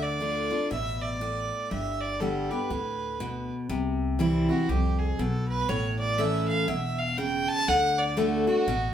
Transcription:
Already playing: upright bass D2, steel-string acoustic guitar D3
0.02 fiddle D5
0.20 steel-string acoustic guitar D3 A3 D4 F4
0.51 steel-string acoustic guitar D4 F4
0.71 upright bass A1, steel-string acoustic guitar B2, fiddle E5
1.02 fiddle D5
1.21 steel-string acoustic guitar A2
1.71 upright bass G1, steel-string acoustic guitar G2, fiddle E5
2.00 fiddle D5
2.20 steel-string acoustic guitar D3 G3 B3 G4, fiddle A4
2.50 steel-string acoustic guitar B3 G4, fiddle B4
2.70 upright bass D2, steel-string acoustic guitar A2
3.20 steel-string acoustic guitar B2
3.69 upright bass C2, steel-string acoustic guitar C3
4.19 steel-string acoustic guitar E3 G3 C4 E4
4.49 steel-string acoustic guitar C4 E4, fiddle F#4
4.69 upright bass C2, steel-string acoustic guitar F2, fiddle G4
4.98 fiddle G#4
5.19 upright bass B1, steel-string acoustic guitar B2, fiddle A4
5.48 fiddle B4
5.69 upright bass A1, steel-string acoustic guitar A2, fiddle C#5
5.99 fiddle D5
6.18 steel-string acoustic guitar E3 A3 C#4 E4, fiddle E5
6.48 fiddle F5
6.68 upright bass E1, steel-string acoustic guitar B2, fiddle E5
6.99 fiddle F5
7.17 steel-string acoustic guitar C#3, fiddle G5
7.48 fiddle A5
7.68 upright bass D2, steel-string acoustic guitar D3, fiddle F#5
7.98 fiddle D5
8.17 steel-string acoustic guitar D3 A3 D4 F#4, fiddle A4
8.47 steel-string acoustic guitar D4 F#4, fiddle F#4
8.67 upright bass A1, steel-string acoustic guitar B2

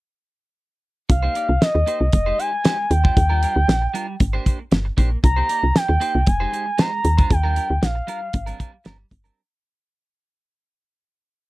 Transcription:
1.09 fm bass C2, soft synth lead F5, muted clean electric guitar stroke, kick, closed hi-hat
1.23 clean electric guitar A#3 D#4 G4 C5
1.35 clean electric guitar A#3 D#4 G4 D5, closed hi-hat
1.49 fm bass C2, muted clean electric guitar stroke
1.61 soft synth lead D#5, muted clean electric guitar stroke, snare, closed hi-hat
1.74 fm bass D#2, muted clean electric guitar stroke
1.86 clean electric guitar A#3 D#4 G4 C5, closed hi-hat
2.00 fm bass C2, muted clean electric guitar stroke
2.13 fm bass F1, soft synth lead D#5, muted clean electric guitar stroke, kick, closed hi-hat
2.26 clean electric guitar G#3 D#4 G4 C5
2.38 clean electric guitar G#3 D#4 G4 C5, soft synth lead G#5, closed hi-hat
2.52 muted clean electric guitar stroke
2.64 clean electric guitar G#3 D#4 G4 C5, snare, closed hi-hat
2.78 muted clean electric guitar stroke
2.90 fm bass D#2, soft synth lead G5, muted clean electric guitar stroke, closed hi-hat
3.04 clean electric guitar G3 D4 F4 C5, kick
3.16 fm bass D#2, muted clean electric guitar stroke, kick, closed hi-hat
3.29 clean electric guitar G3 D4 F4 A#4
3.42 clean electric guitar G3 D4 F4 A#4, closed hi-hat
3.56 fm bass D2, muted clean electric guitar stroke
3.68 fm bass A#1, muted clean electric guitar stroke, snare, closed hi-hat
3.82 muted clean electric guitar stroke
3.94 clean electric guitar G3 D4 F4 A#4, closed hi-hat
4.07 muted clean electric guitar stroke
4.20 fm bass G#1, muted clean electric guitar stroke, kick, closed hi-hat
4.33 clean electric guitar A#3 D4 G4 C5
4.45 clean electric guitar A#3 D4 G4 C5, kick, closed hi-hat
4.59 muted clean electric guitar stroke
4.71 fm bass G1, muted clean electric guitar stroke, snare, closed hi-hat
4.85 muted clean electric guitar stroke
4.97 fm bass A#1, clean electric guitar A#3 D4 G4 C5, kick, closed hi-hat
5.11 muted clean electric guitar stroke
5.23 fm bass C2, soft synth lead A#5, muted clean electric guitar stroke, kick, closed hi-hat
5.36 clean electric guitar A#3 D#4 G4 C5
5.49 clean electric guitar A#3 D#4 G4 D5, closed hi-hat
5.63 fm bass C2, muted clean electric guitar stroke
5.75 soft synth lead G5, muted clean electric guitar stroke, snare, closed hi-hat
5.89 fm bass D#2, muted clean electric guitar stroke
6.00 clean electric guitar A#3 D#4 G4 C5, closed hi-hat
6.14 fm bass C2, muted clean electric guitar stroke
6.26 fm bass F1, soft synth lead G#5, muted clean electric guitar stroke, kick, closed hi-hat
6.40 clean electric guitar G#3 D#4 G4 C5
6.52 clean electric guitar G#3 D#4 G4 C5, closed hi-hat
6.66 muted clean electric guitar stroke
6.78 clean electric guitar G#3 D#4 G4 C5, soft synth lead A#5, snare, closed hi-hat
6.92 muted clean electric guitar stroke
7.04 fm bass D#2, muted clean electric guitar stroke, closed hi-hat
7.18 clean electric guitar G3 D4 F4 C5, kick, closed hi-hat
7.30 fm bass D#2, soft synth lead G5, muted clean electric guitar stroke, kick, closed hi-hat
7.43 clean electric guitar G3 D4 F4 A#4
7.55 clean electric guitar G3 D4 F4 A#4, closed hi-hat
7.69 fm bass D2, muted clean electric guitar stroke
7.82 fm bass A#1, soft synth lead F5, muted clean electric guitar stroke, snare, closed hi-hat
7.95 muted clean electric guitar stroke
8.07 clean electric guitar G3 D4 F4 A#4, closed hi-hat
8.21 muted clean electric guitar stroke
8.33 fm bass G#1, muted clean electric guitar stroke, kick, closed hi-hat
8.46 clean electric guitar G3 C4 D4 A#4, closed hi-hat
8.59 clean electric guitar G3 C4 D4 A#4, kick, closed hi-hat
8.84 fm bass G1, clean electric guitar G3 C4 D4 A#4, snare, closed hi-hat
9.11 fm bass G1, muted clean electric guitar stroke, kick, closed hi-hat
9.24 clean electric guitar G3 C4 D4 A#4, closed hi-hat

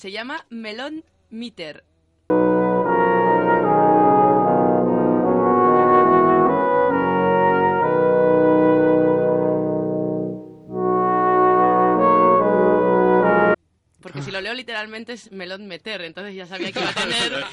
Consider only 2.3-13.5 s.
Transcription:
Already playing: tuba B1, trombone F#3, euphonium D#4, flugelhorn D#4, cornet B4
2.84 tuba B1, trombone F3, flugelhorn C#4, euphonium C#4, cornet A#4
3.25 trombone F3, flugelhorn D#4
3.64 trombone D#3, cornet G#4
4.04 trombone C#3
4.43 trombone D#3, euphonium B3, flugelhorn F4
4.82 trombone F3, flugelhorn D#4
5.22 tuba A#1, trombone F#3, flugelhorn C#4, cornet F#4
5.64 trombone D#3
6.04 tuba G#1, trombone E3, euphonium B3, flugelhorn E4
6.47 flugelhorn B3, euphonium C#4, cornet B4
6.88 tuba F#1, trombone F#3, euphonium C#4, flugelhorn C#4, cornet A#4
7.80 tuba B1, trombone D#3, euphonium D#4, flugelhorn D#4, cornet B4
10.69 tuba B1, euphonium F#3, flugelhorn D#4, cornet F#4
11.55 trombone B3
11.95 trombone A#3, cornet C#5
12.38 euphonium F#3, trombone G#3, flugelhorn D#4, cornet B4
12.80 trombone F#3
13.20 euphonium F3, trombone G#3, flugelhorn C#4, cornet A#4

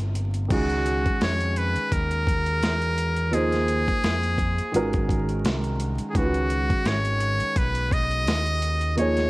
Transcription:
Already playing: picked electric bass G1, upright piano C3 F3 A#3 D#4 F4
0.15 closed hi-hat
0.34 closed hi-hat
0.48 picked electric bass C#2, upright piano D#3 G#3 C#4 F#4 G#4, kick, closed hi-hat, crash
0.53 muted trumpet F#4
0.70 closed hi-hat
0.86 closed hi-hat
1.06 muted picked electric bass stroke, kick, closed hi-hat
1.21 picked electric bass F2, muted trumpet C#5, snare, closed hi-hat
1.40 closed hi-hat
1.56 muted trumpet B4, closed hi-hat
1.76 muted picked electric bass stroke, closed hi-hat
1.92 picked electric bass D#2, muted trumpet A#4, kick, closed hi-hat
2.11 closed hi-hat
2.27 kick, closed hi-hat
2.46 closed hi-hat
2.63 picked electric bass E2, snare, closed hi-hat
2.82 closed hi-hat
2.98 closed hi-hat
3.16 closed hi-hat
3.31 picked electric bass D#2, upright piano F3 A#3 D#4 G#4 C5, muted trumpet G#4, closed hi-hat
3.52 snare, closed hi-hat
3.68 closed hi-hat
3.88 muted picked electric bass stroke, kick, closed hi-hat
4.04 picked electric bass F2, snare, closed hi-hat
4.23 closed hi-hat
4.38 kick, closed hi-hat
4.58 muted picked electric bass stroke, closed hi-hat
4.72 picked electric bass G#1, upright piano D#3 G#3 C#4 F#4, closed hi-hat
4.76 upright piano A#4
4.93 kick, closed hi-hat
5.09 kick, closed hi-hat
5.29 closed hi-hat
5.45 picked electric bass C2, snare, closed hi-hat
5.64 closed hi-hat
5.80 closed hi-hat
5.98 muted picked electric bass stroke, closed hi-hat
6.10 upright piano D#3 G#3, muted trumpet G#4
6.15 picked electric bass C#2, upright piano C#4 F4 B4, muted trumpet F#4, kick, closed hi-hat
6.22 upright piano F#4
6.34 closed hi-hat
6.50 closed hi-hat
6.70 muted picked electric bass stroke, kick, closed hi-hat
6.85 picked electric bass G#1, muted trumpet C#5, snare, closed hi-hat
7.05 closed hi-hat
7.21 closed hi-hat
7.40 muted picked electric bass stroke, closed hi-hat
7.56 picked electric bass B1, muted trumpet B4, kick, closed hi-hat
7.75 closed hi-hat
7.91 muted trumpet D#5, kick, closed hi-hat
8.11 closed hi-hat
8.27 picked electric bass D#2, snare, closed hi-hat
8.46 closed hi-hat
8.62 closed hi-hat
8.81 closed hi-hat
8.96 picked electric bass D#2, upright piano F3 A#3 D#4 G#4 C#5, muted trumpet C#5, closed hi-hat
9.17 snare, closed hi-hat

